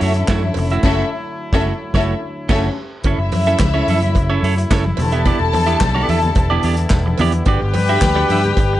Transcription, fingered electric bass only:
0.01 F#2
0.28 F#2
0.55 F1
0.84 F#1
1.53 F#1
1.94 F#1
2.49 F#1
3.04 F#1
3.18 F#1
3.32 F#2
3.60 C#2
3.88 F#2
4.16 F#1
4.42 F#2
4.71 F#1
4.98 E1
5.40 E1
5.53 E2
5.81 B1
6.08 E2
6.36 E1
6.63 E2
6.91 E1
7.19 E2
7.46 G1
7.62 G1
7.75 G2
8.02 D2
8.29 G2
8.57 G1

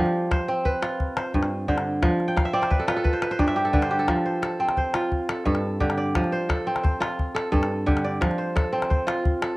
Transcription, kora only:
Already playing: F3 C4 F4 G4 C5
0.31 C5
0.48 C4
0.65 B4
0.82 F4
1.17 C5
1.34 G2
1.68 D3 C5
2.02 F3
2.28 G5
2.36 F5
2.45 E5
2.53 C4 D5
2.62 C5
2.70 B4
2.79 A4
2.88 F4 B4
2.97 A4
3.04 B4
3.13 C5
3.22 B4
3.31 C5
3.39 G2 D5
3.47 E5
3.56 G4
3.65 A4
3.73 D3 B4
3.82 C5
3.91 G4
3.99 A4
4.08 F3
4.26 C5
4.42 A4
4.60 C4
4.77 C5
4.94 F4
5.29 A4
5.45 G2 A4
5.80 D3 G4
5.97 D5
6.15 F3
6.32 C5
6.49 A4
6.67 C4
6.83 C5
7.00 F4
7.35 A4
7.52 G2 A4
7.86 D3 G4
8.04 D5
8.21 F3
8.38 C5
8.56 A4
8.73 C4
8.90 C5
9.07 F4
9.42 A4

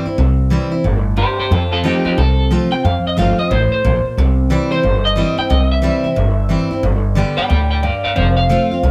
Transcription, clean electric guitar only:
1.18 G4 C5
1.39 G4 C5
1.52 F4 A4
1.72 F4 A4
1.84 D#4 G4
2.05 D#4 G4
2.18 A4
2.72 G5
2.85 F5
3.07 D#5
3.19 F5
3.39 D#5
3.51 C5
3.72 C5
4.72 C5
5.05 D#5
5.39 G5
5.50 D#5
5.72 E5
7.37 D5 G5
7.49 D5 G5
7.70 D5 G5
7.83 D5 F5
8.04 D5 F5
8.16 C5 F5
8.37 F5

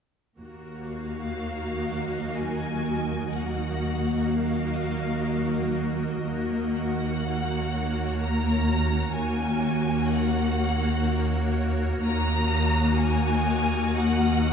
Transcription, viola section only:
0.39 A#3 F#4
3.33 A#3 F#4
6.23 A#3 F#4
9.15 A#3 F#4
12.03 A#3 F#4

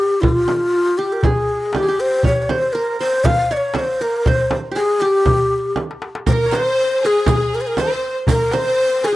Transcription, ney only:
Already playing: G4
0.21 E4
0.33 F4
0.98 G4
1.13 A#4
1.21 A4
1.26 G#4
1.75 G4 G#4
2.00 C5
2.27 C#5
2.42 C#5
2.50 C5
2.73 A#4
3.00 C5
3.25 F5
3.52 D5
3.57 C#5
3.75 C5 C#5
4.02 A#4
4.28 C5
4.76 G#4
5.01 G4
6.29 A#4 C5
6.55 C5
7.06 G#4
7.55 A#4
7.61 C5
7.67 A#4
7.81 C5
8.29 A#4
8.53 C5
9.05 G#4 A4

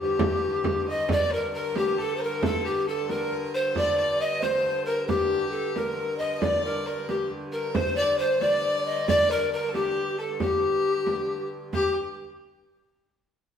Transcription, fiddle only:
Already playing: G4
0.88 D#5
1.10 D5
1.32 A#4
1.54 A#4
1.76 G4
1.98 A4
2.20 A#4
2.43 A4
2.65 G4
2.87 A4
3.09 A#4
3.54 C5
3.76 D5
3.98 D5
4.21 D#5
4.43 C5
4.88 A#4
5.10 G4
5.77 A#4
6.21 D#5
6.35 D#5
6.41 D5
6.86 A#4
7.10 G4
7.53 A#4
7.76 C5
7.98 D5
8.19 C5
8.41 D5
9.08 D5
9.31 A#4
9.53 A#4
9.69 A4
9.75 G4
10.19 A4
10.40 G4
11.74 G4

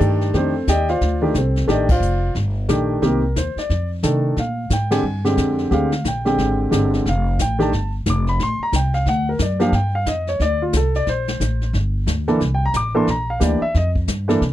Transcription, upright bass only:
0.00 G2
0.34 F2
0.67 D#2
1.01 D2
1.34 C2
1.68 A1
2.00 F1
2.35 G1
2.69 A#1
3.02 C2
3.36 D#2
3.56 muted upright bass stroke
3.70 F2
4.03 C3
4.37 A#2
4.70 G#2
5.03 G2
5.37 F2
5.71 D2
6.04 A#1
6.38 G#1
6.72 G1
7.06 F1
7.39 A1
7.72 G1
8.06 F1
8.39 A1
8.59 muted upright bass stroke
8.72 C2
9.06 D2
9.39 F#2
9.72 G2
10.06 F2
10.40 D2
10.73 C2
11.07 A#1
11.40 A1
11.73 G1
12.07 D2
12.40 C2
12.74 A1
13.07 A#1
13.40 D2
13.61 muted upright bass stroke
13.75 F2
14.08 G2
14.41 C3

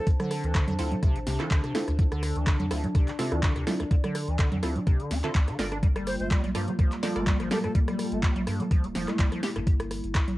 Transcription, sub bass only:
0.44 D2
0.68 F2
1.16 A1
1.27 C2
1.51 D2
1.88 D2
2.36 D2
2.60 F2
3.32 D2
3.56 D2
4.28 D2
4.52 F2
5.11 D2
5.59 G1
6.20 G1
6.44 A#1
7.16 G1
7.40 G1
8.12 G1
8.36 A#1
8.84 D1
8.95 F1
9.19 G1
9.56 G1
10.04 G1
10.28 A#1

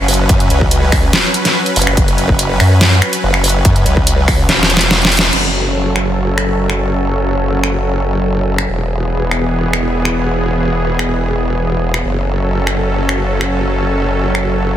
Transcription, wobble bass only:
Already playing: F#1
0.29 F#2
0.50 C#2
1.76 F#1
1.87 F#1
1.97 F#1
2.60 F#2
3.23 F#1
3.65 F#2
3.86 C#2
4.49 E1
5.33 F#1
8.69 E1
12.04 F#1

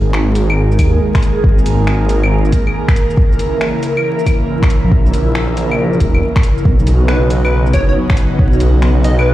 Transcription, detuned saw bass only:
Already playing: G#1
0.79 D#2
1.44 G#1
4.84 A#1
4.92 A#1
6.00 E1
6.65 B1
7.74 F#1
8.39 B1

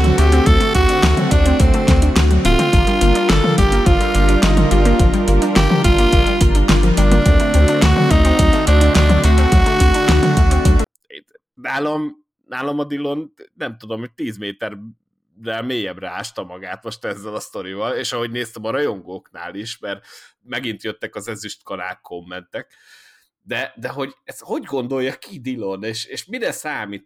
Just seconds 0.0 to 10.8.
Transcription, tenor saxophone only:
Already playing: F#4
0.18 G4
0.46 A4
0.75 F#4
1.31 D4
1.60 C4
2.45 F4
3.30 A4
3.58 G4
3.86 F4
4.43 D#4
4.71 F4
5.56 G4
5.84 F4
6.98 D4
7.83 F#4
8.11 D#4
8.67 D4
8.95 D4
9.24 F#4

